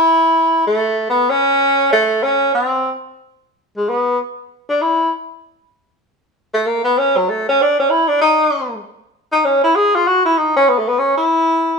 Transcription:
Already playing: E4
0.67 A3
1.09 B3
1.30 C#4
1.92 A3
2.23 C#4
2.54 C4
3.77 G#3
3.89 B3
4.69 D4
4.81 E4
6.54 A3
6.66 A#3
6.84 B3
6.98 C#4
7.17 F#3
7.29 A3
7.49 C#4
7.62 D4
7.79 C#4
7.90 E4
8.08 D4
8.21 D#4
9.32 D#4
9.45 C#4
9.63 E4
9.75 G#4
9.95 F4
10.07 F#4
10.25 E4
10.37 D#4
10.56 C#4
10.68 B3
10.78 A3
10.88 B3
10.99 C#4
11.17 E4

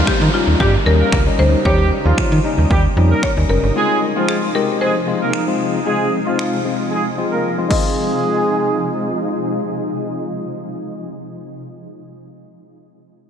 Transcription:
Already playing: C#3 F3 G3 A#3 C#4 D#4 F4, downlifter
0.07 D#3 G4, finger snap, kick
0.21 D#3
0.33 G3 C#4 D#4 F4
0.48 D#2
0.60 G2 G3 G4, kick
0.86 D#2 G3 C#4 D#4 A#4
1.00 A#3 A#4
1.12 C#2, finger snap, kick
1.26 G3 C#4 D#4
1.39 D2 C5
1.65 D#2 G3 C#4 D#4 G4 C#5, kick
2.05 D#2 F3 G3 C#4 D#4 F4
2.18 D#3, finger snap, kick
2.32 D#3
2.44 G3 C#4 D#4
2.58 D#2
2.70 D#2 G3 G4, kick
2.97 F2 G3 C#4 D#4
3.11 A#3 A#4
3.23 C#5, finger snap, kick
3.37 D#2 G3 C#4 D#4
3.49 F#1 A#4
3.63 G1
3.76 C3 F3 G#3 C4 F4 G#4
4.16 F3 G#3 C4 F4
4.29 G#4, finger snap
4.55 G#3 C4 G4 A#4
4.81 G#3 G#4 C5
5.07 G#3 C4 F4
5.21 A#3 A#4
5.33 finger snap
5.47 G#3 C4 F4
5.86 G#3 C4 F4 G#4
6.26 F3 G#3 C4 F4
6.39 finger snap
6.65 G#3 C4 F4
6.92 G#3 G#4
7.18 G#3 C4 F4
7.32 A#3 A#4
7.58 G#3 C4 F4
7.68 C3 F3 G#3 C4 D#4 G#4 D#5, kick, crash
7.72 F4

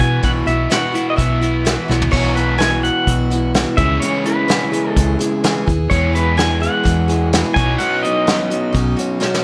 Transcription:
Already playing: B2 E3 E4 F#4
0.00 B2 B3 E4 G#5, kick, closed hi-hat
0.23 B1 B2 E3 B3 E4 F#4 F#5, kick, closed hi-hat
0.46 B1 B3 E4 F#4 E5, closed hi-hat
0.70 B2 E3 B3 E4 F#4 F#5, snare, closed hi-hat
0.92 B3 E4 F#4, closed hi-hat
1.10 D#5
1.16 B1 E3 B3 E4 F#4 E5, kick, closed hi-hat
1.41 B3 E4 F#4, closed hi-hat
1.65 B2 E3 B3 E4 F#4, snare, closed hi-hat
1.88 B1 B3 E4 F#4, snare
2.02 floor tom
2.11 B1 B2 E3 B3 E4 F#4 C#5, kick, crash
2.35 B3 E4 F#4 B4, closed hi-hat
2.58 B2 E3 B3 E4 F#4 G#5, snare, closed hi-hat
2.83 B3 E4 F#4 F#5, closed hi-hat
3.07 B1 E3 B3 E4 F#4, kick, closed hi-hat
3.30 B3 E4 F#4, closed hi-hat
3.54 B2 E3 B3 E4 F#4, snare, closed hi-hat
3.77 C#2 C#3 E3 G#3 B3 C#4 E4 G#4 E5, kick, closed hi-hat
4.00 C#3 E3 B3 E4 G#4 C#5, closed hi-hat
4.24 B3 E4 G#4 B4, closed hi-hat
4.48 C#3 E3 B3 E4 G#4, snare, closed hi-hat
4.72 B3 E4 G#4, closed hi-hat
4.90 A4
4.96 C#2 E3 B3 E4 G#4, kick, closed hi-hat
5.19 B3 E4 G#4, closed hi-hat
5.44 C#3 E3 B3 E4 G#4, snare, closed hi-hat
5.66 D#2 B3 E4 G#4, kick, closed hi-hat
5.90 E2 B2 E3 G#3 B3 E4 G#4 C#5, kick, closed hi-hat
6.13 B3 E4 G#4 B4, closed hi-hat
6.37 E3 B3 E4 G#4 G#5, snare, closed hi-hat
6.60 B3 E4 G#4 F#5, closed hi-hat
6.83 E2 E3 B3 E4 G#4, kick, closed hi-hat
7.08 B3 E4 G#4, closed hi-hat
7.33 E3 B3 E4 G#4, snare, closed hi-hat
7.54 B1 B2 F#3 B3 D#4 F#4 G#5, kick, closed hi-hat
7.59 C#4
7.78 B2 F#3 C#4 D#4 F#4 F#5, closed hi-hat
8.03 C#4 D#4 F#4 D#5, closed hi-hat
8.27 B2 F#3 C#4 D#4 F#4, snare, closed hi-hat
8.50 C#4 D#4 F#4, closed hi-hat
8.73 B1 F#3 C#4 D#4 F#4, kick, closed hi-hat
8.96 C#4 D#4 F#4, closed hi-hat
9.20 B2 F#3 C#4 D#4 F#4, snare
9.34 snare

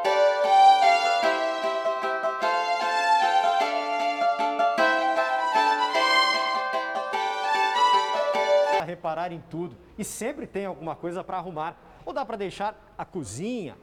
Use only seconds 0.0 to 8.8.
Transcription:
0.04 G4 A4 B4 D5
0.44 G4 A4 B4 D5 G5
0.83 G4 A4 B4 D5 F5
1.04 A4 B4 D5
1.22 E4 G4 C5 E5
1.62 E4 G4 C5 E5
1.85 G4 C5 E5
2.02 E4 G4 C5 E5
2.23 G4 C5 E5
2.42 F4 A4 C5 F5
2.81 F4 A4 C5 F5 A5
3.22 F4 A4 C5 F5 G5
3.44 A4 C5 F5
3.60 D4 A4 D5 F5
3.68 E5
3.75 F5
3.99 D4 A4 D5 F5
4.21 A4 D5 F5
4.39 D4 A4 D5 F5
4.59 A4 D5 F5
4.78 E4 C5 E5 G5
5.01 G5
5.16 E4 C5 E5 G5 A5
5.31 G5
5.41 B5
5.54 D4 A4 B4 G5 A5
5.67 A5
5.80 B5
5.93 E4 C5 D5 G5 C6
6.34 E4 C5 D5 G5
6.54 C5 D5 G5
6.73 E4 C5 D5 G5
6.95 C5 D5 G5
7.13 G4 A4 B4 D5 G5
7.45 A5
7.55 G4 A4 B4 D5
7.75 A4 B4 D5 B5
7.93 G4 A4 B4 D5
8.15 A4 B4 D5 E5
8.25 D5
8.33 G4 A4 B4 D5
8.66 A5
8.72 G4 A4 B4 D5 G5

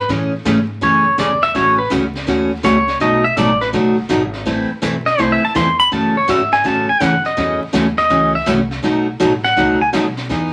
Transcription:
0.09 A2 C#3 E3 A3 C#4 G#4, brush sweep, kick, snare
0.45 G#2 C#3 E3 A3 C#4 G#4, kick, snare, hi-hat pedal
0.81 F#2 C#3 E3 A3 C#4 G#4 C#5, brush sweep, kick, snare
1.18 E2 C#3 E3 A3 C#4 G#4 D5, kick, snare, hi-hat pedal
1.42 E5, snare
1.55 A1 C#3 E3 A3 C#4 F#4 C#5, brush sweep, kick, snare
1.78 B4
1.90 C#2 C#3 E3 A3 C#4 F#4, kick, snare, hi-hat pedal
2.15 snare
2.27 D#2 C#3 E3 A3 C#4 F#4, brush sweep, kick, snare
2.63 C#2 C#3 E3 A3 C#4 F#4 C#5, kick, snare, hi-hat pedal
2.88 snare
3.00 B1 B2 F#3 A3 D#4 F#4 D#5, brush sweep, kick, snare
3.24 E5
3.36 A1 B2 F#3 A3 D#4 F#4 D5, kick, snare, hi-hat pedal
3.61 B4, snare
3.73 F#1 B2 F#3 A3 D#4 F#4, brush sweep, kick, snare
4.09 G#1 B2 F#3 A3 D#4 F#4, kick, snare, hi-hat pedal
4.33 snare
4.45 A1 E3 A3 C4 E4 B4, brush sweep, kick, snare
4.70 muted upright bass stroke
4.82 B1 E3 A3 C4 E4 B4, kick, snare, hi-hat pedal
5.06 D#5, snare
5.18 C2 E3 A3 C4 E4 B4 C5, brush sweep, kick, snare
5.32 E5
5.45 A5
5.55 E2 E3 A3 C4 E4 B4 C6, kick, snare, hi-hat pedal
5.79 B5, snare
5.92 F#2 C#3 E3 A3 C#4 F#4 A5, brush sweep, kick, snare
6.17 C#5
6.28 G#2 C#3 E3 A3 C#4 F#4 E5, kick, snare, hi-hat pedal
6.52 G#5, snare
6.64 A2 C#3 E3 A3 C#4 F#4 A5, brush sweep, kick, snare
6.89 G#5, muted upright bass stroke
7.00 F#2 C#3 E3 A3 C#4 F#4 F#5, kick, snare, hi-hat pedal
7.25 D#5, snare
7.37 E2 C#3 E3 A3 C#4 F#4, brush sweep, kick, snare
7.62 muted upright bass stroke
7.73 D#2 C#3 E3 A3 C#4 F#4, kick, snare, hi-hat pedal
7.98 D#5, snare
8.10 C#2 C#3 E3 A3 C#4 F#4, brush sweep, kick, snare
8.35 E5
8.46 C2 C#3 E3 A3 C#4 F#4, kick, snare, hi-hat pedal
8.71 snare
8.83 B1 B2 F#3 A3 D#4 F#4, brush sweep, kick, snare
9.20 A1 B2 F#3 A3 D#4 F#4, kick, snare, hi-hat pedal
9.44 F#5, snare
9.56 C#2 B2 F#3 A3 D#4 F#4, brush sweep, kick, snare
9.81 G#5
9.93 B1 B2 F#3 A3 D#4 F#4, kick, snare, hi-hat pedal
10.17 snare
10.29 E2 E3 B3 D#4 G#4, brush sweep, kick, snare

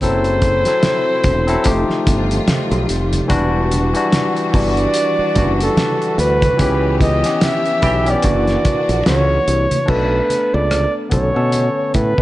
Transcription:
Already playing: A3
0.00 F#1 C3 F#3 C4 E4 A4 C5, kick, closed hi-hat, muted conga
0.24 closed hi-hat
0.42 kick, closed hi-hat, muted conga
0.65 F#3 C4 E4 A4, snare, closed hi-hat
0.83 snare, closed hi-hat, high conga
1.24 E1, kick, closed hi-hat
1.47 F#3 C4 E4 A4, closed hi-hat
1.64 F1 D#3 F3 G3 A3 D#4 F4 G4, kick, closed hi-hat, muted conga
1.90 muted fingered electric bass stroke, snare
2.07 G1, kick, closed hi-hat
2.31 closed hi-hat
2.48 snare, closed hi-hat, high conga
2.71 B1, closed hi-hat
2.89 F1, closed hi-hat
3.13 closed hi-hat, high conga
3.28 E1 E3 G3 D4 F#4, kick, closed hi-hat, muted conga
3.32 D4
3.71 closed hi-hat, muted conga
3.94 E3 G3 D4 F#4, closed hi-hat
4.12 snare, closed hi-hat, high conga
4.37 closed hi-hat
4.51 G1 E3 G3 D4 F#4 D5, kick, open hi-hat
4.77 closed hi-hat
4.94 closed hi-hat
5.19 muted fingered electric bass stroke
5.35 F#1 E3 G3 D4 F#4, kick, closed hi-hat, low conga
5.60 A4, closed hi-hat
5.77 snare, closed hi-hat, high conga
6.02 closed hi-hat
6.18 D2 B4, closed hi-hat
6.42 kick, closed hi-hat, high conga
6.58 C#2 E3 B3 C#4 G4, kick, closed hi-hat, muted conga
6.62 B3 G4
7.01 D#5, kick, closed hi-hat, muted conga
7.23 E3 B3 C#4 G4, snare, closed hi-hat
7.41 E5, snare, closed hi-hat, high conga
7.65 closed hi-hat
7.82 B1 E3 C#4 G4, kick, closed hi-hat
8.05 E3 B3 C#4 G4, closed hi-hat
8.10 D5
8.22 F#1 E3 A#3 D4 F#4, kick, closed hi-hat, muted conga
8.47 snare, closed hi-hat
8.65 muted fingered electric bass stroke, kick, closed hi-hat
8.89 A#1, closed hi-hat
9.06 C#2 C#5, snare, closed hi-hat, high conga
9.48 C2, closed hi-hat
9.71 closed hi-hat, high conga
9.86 B1 A3 B3 D4 A4 B4, kick, crash, muted conga
10.30 closed hi-hat, muted conga
10.54 C#2 D5
10.71 cross-stick, closed hi-hat, high conga
11.09 B1 D3 B3 C#4 A4 C#5, kick, closed hi-hat
11.33 B2 D3 B3 C#4 A4
11.52 closed hi-hat, muted conga
11.94 A2 B4, kick, closed hi-hat
12.18 B2, kick

